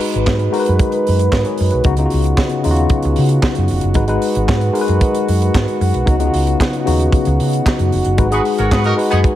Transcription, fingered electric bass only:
0.15 G#1
0.27 G#2
0.69 F#2
1.08 F#2
1.33 G#2
1.60 F#2
1.73 B1
1.85 C#2
2.13 C#2
2.65 D#2
3.05 C#2
3.18 C#3
3.58 F#2
3.70 F1
3.83 F#1
3.96 G#1
4.36 G#1
4.49 G#2
4.89 F#2
5.29 F#2
5.55 G#2
5.81 F#2
5.94 B1
6.08 C#2
6.34 C#2
6.87 D#2
7.27 C#2
7.40 C#3
7.80 F#2
7.93 F1
8.06 F#1
8.19 G#1
8.59 G#1
8.72 G#2
9.13 F#2

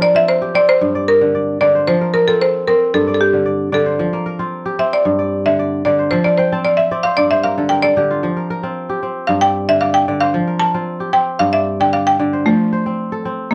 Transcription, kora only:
Already playing: F3 C4 F4 G4
0.01 A#4
0.15 C4 F4
0.42 G4
0.55 C4
0.81 G2
0.95 D5
1.21 D3
1.35 D5
1.61 D3 D5
1.75 C5
1.88 F3
2.01 A#4
2.14 A#4
2.28 C4 F4
2.68 C4
2.94 G2
3.07 D5
3.33 D3
3.46 D5
3.72 D3 D5
3.86 C5
3.99 F3
4.13 A#3
4.26 A#4
4.39 C4 F4
4.66 G4
4.79 C4
5.05 G2
5.19 D5
5.46 D3
5.59 D5
5.85 D3 D5
5.99 C5
6.12 F3 E5
6.26 F5
6.39 G5
6.52 C4 A5
6.65 F5
6.79 E5
6.91 C4 D5
7.05 C5
7.18 G2 D5
7.31 C5
7.44 A#4
7.58 D3 A4
7.71 A#4
7.84 A4
7.97 D3 G4
8.11 F4
8.23 F3
8.37 A#4
8.50 A#4
8.63 C4 F4
8.89 G4
9.03 C4
9.29 G2
9.42 D5
9.69 D3
9.82 D5
10.08 D3 D5
10.21 C5
10.34 F3
10.47 A#4
10.61 A#4
10.74 C4 F4
11.00 G4
11.13 C4
11.40 G2
11.54 D5
11.80 D3
11.94 D5
12.19 D3 D5
12.33 C5
12.46 F3
12.73 C5
12.86 C4
13.12 A4
13.25 C4

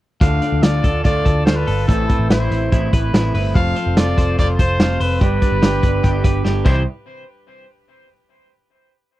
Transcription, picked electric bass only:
0.21 D2
0.52 D2
0.63 D2
0.84 D2
1.05 D2
1.26 D2
1.47 D2
1.68 G1
1.89 A1
2.19 A1
2.30 A1
2.51 A1
2.72 A1
2.93 A1
3.14 A1
3.34 G1
3.55 F1
3.87 F1
3.97 F1
4.18 F1
4.39 F1
4.59 F1
4.79 F1
5.00 F1
5.21 G1
5.52 G1
5.62 G1
5.83 G1
6.04 G1
6.24 G1
6.45 G1
6.66 C2

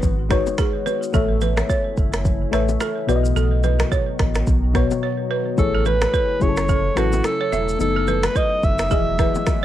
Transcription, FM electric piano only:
Already playing: G#3 D#4 F#4 B4
0.29 G#3 D#4 F#4 C#5
1.12 A3 A4 C#5 E5
2.51 A3 A4 C#5 E5
3.07 B2 B3 F#4 D5
3.16 D#5
4.73 B2 B3 F#4 C#5
5.57 A3 E4 G#4 C#5
6.40 F#3 C#4 E4 G#4
6.49 A4
6.95 F#3 C#4 E4 A4
7.79 B3 D#4 A4
8.90 E3 E4 G#4 D#5
9.18 E3 E4 G#4 E5

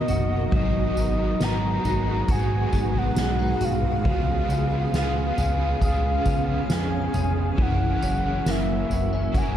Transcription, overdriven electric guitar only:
Already playing: B2 D#3 F#3 B3 D#4 A#4
0.51 G#2 D#3 F#3 B3 D#4 G#4
1.39 F#3 B3 D#4 G#4
1.83 F#3 B3 D#4 G#4
2.26 G#2 D#3 F#3
2.31 B3 D#4 G#4
4.04 C#3 G#3 B3 F4 G#4
4.92 G#3 B3 F4
4.96 G#4
5.35 F4 G#4
5.39 B3
5.79 C#3 G#3 B3
5.84 F4 G#4
7.55 F#3 C#4
7.60 E4 A#4
9.32 F#3 C#4
9.36 E4 A#4

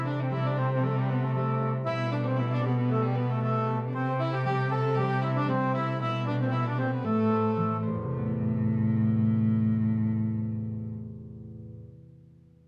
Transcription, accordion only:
0.06 D4
0.22 C4
0.32 E4
0.45 D4
0.58 C4
0.72 C4
0.82 A3
0.98 G3
1.08 B3
1.23 A3
1.34 A3
1.86 E4
2.12 D4
2.23 C4 D4
2.39 E4
2.53 D4
2.65 B3
2.79 B3
2.92 A3
3.06 G3
3.17 B3
3.30 A3
3.42 A3
3.94 C4
4.20 E4
4.33 G4
4.46 G4
4.71 A4
4.97 G4
5.23 E4
5.36 D4
5.48 C4
5.74 E4
6.01 E4
6.26 D4
6.41 C4
6.52 E4
6.67 D4
6.79 C4
6.94 B3
7.04 A3

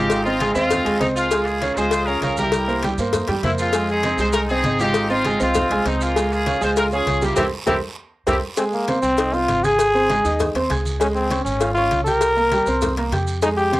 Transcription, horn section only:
Already playing: C4 D#4 G4
0.24 C4 F4
0.53 C4 F4
0.99 D#4
1.16 G#3 A#3 F4
1.45 F4 G#4
1.76 F4 G#4 C5
2.06 A#4
2.22 A#4
2.39 E4 G4 A#4
3.44 E4
3.59 G#3 C4 F4
3.90 C4 D#4 G#4
4.20 C5
4.33 D#4 A#4
4.49 C4 D#4 G#4
4.80 C4 D#4 G4
5.10 C4 F4
5.41 C4 F4
5.87 D#4
6.01 G#3 A#3 F4
6.32 F4 G#4
6.63 C5
6.77 F4 A#4
6.93 F4 G#4
7.22 A#3 E4 G4
7.36 C4 E4 G4
7.66 C4 E4 G4
8.28 C4 E4 G4

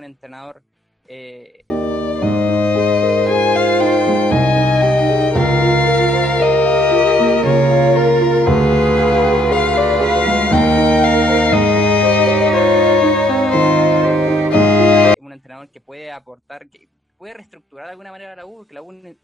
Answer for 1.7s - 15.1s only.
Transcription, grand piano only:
1.70 A#3 D#4 G4
2.22 G#2
2.48 D#4
2.75 G#4
3.03 A#4
3.29 G#4
3.55 C5
3.81 D#4
4.07 G#3
4.31 C2
4.56 D#4
4.83 G4
5.09 G#4
5.35 C#2
5.61 F4
5.87 A#4
6.13 C5
6.39 A#4
6.66 F5
6.91 F4
7.19 A#3
7.43 C#3
7.70 F5
7.95 A#4
8.21 F4
8.47 D2
8.72 G#4
8.98 F5
9.23 G5
9.49 G#4
9.74 F5
9.99 G#4
10.26 G#3
10.51 D#2
10.76 D#4
11.03 A#4
11.28 C5
11.51 G#2
11.77 D#4
12.03 C5
12.27 C#5
12.53 C5
12.79 D#5
13.02 D#4
13.29 C4
13.53 D#3
13.77 D#5
14.03 C5
14.27 D#4
14.54 G#2
14.79 F4
15.04 C5

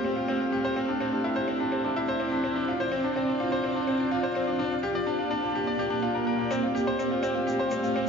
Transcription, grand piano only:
Already playing: C4 F4 G4 C5
0.05 C4
0.16 F4
0.28 C4
0.40 F4
0.52 G4
0.65 C5
0.76 C4
0.88 D4
1.00 C4
1.12 D4
1.24 E4
1.36 C5
1.48 C4
1.60 D4
1.72 C4
1.84 D4
1.96 E4
2.08 C5
2.20 C4
2.32 D4
2.44 C4
2.56 D4
2.68 F4
2.80 C5
2.92 C4
3.04 D4
3.16 C4
3.28 D4
3.40 F4
3.52 C5
3.64 C4
3.76 D4
3.87 C4
4.00 D4
4.11 F4
4.23 C5
4.35 C4
4.47 D4
4.59 D4
4.71 F4
4.83 G4
4.95 D5
5.07 D4
5.19 F4
5.31 D4
5.43 F4
5.55 G4
5.67 D5
5.79 G4
5.90 D4
6.03 F4
6.15 A#4
6.27 A#4
6.39 F4
6.51 C4
6.63 F4
6.75 G4
6.87 C5
6.99 C4
7.11 F4
7.23 C4
7.35 F4
7.47 G4
7.59 C5
7.71 C4
7.84 F4
7.96 C4

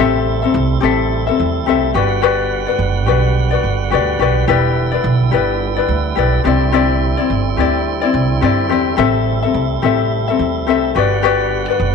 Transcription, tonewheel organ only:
Already playing: G3 E4
0.00 C3 A3
1.95 D3 B3 F#5
4.48 B3 E4
6.45 D3 G3 C4 E4
8.97 C3 G3 A3
10.96 D3 B3 F#5

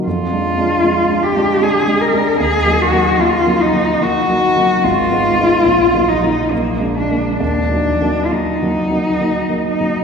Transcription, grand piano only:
0.07 F2
0.33 G#3 D4
0.58 G#3 D4
0.84 G#3 D4
1.10 G#3 D4
1.37 G#3 D4
1.62 G#3 D4
1.88 G#3 D4
2.14 G#3 D4
2.40 D#2
2.66 F#3 A#3 D#4
2.93 F#3 A#3 D#4
3.18 F#3 A#3 D#4
3.47 F#3 A#3 D#4
3.73 F#3 A#3 D#4
4.01 F#3 A#3 D#4
4.30 F#3 A#3 D#4
4.57 F#3 A#3 D#4
4.84 G#1
5.12 G#3 B3 D#4
5.40 G#3 B3 D#4
5.65 A#1
5.94 F#3 A#3 D#4
6.23 F#3 A#3 D#4
6.51 A#1
6.80 G#3 A#3 D4
7.10 G#3 A#3 D4
7.40 D#2
7.72 F#3 A#3 D#4
8.01 F#3 A#3 D#4
8.33 F#3 A#3 D#4
8.62 F#3 A#3 D#4
8.91 F#3 A#3 D#4
9.21 F#3 A#3 D#4
9.50 F#3 A#3 D#4
9.81 F#3 A#3 D#4

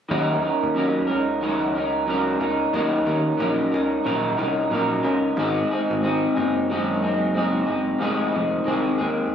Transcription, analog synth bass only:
0.11 D#2
0.63 D#2
1.09 C#2
2.40 C#2
2.74 D#2
3.07 D#2
3.40 A#1
3.74 C#2
4.06 A#1
4.38 C2
4.71 A#1
5.04 C#2
5.37 G#1
5.90 G#1
6.37 F#1
7.69 F#1
8.02 F1
8.35 F1
8.67 C2
9.01 D#2

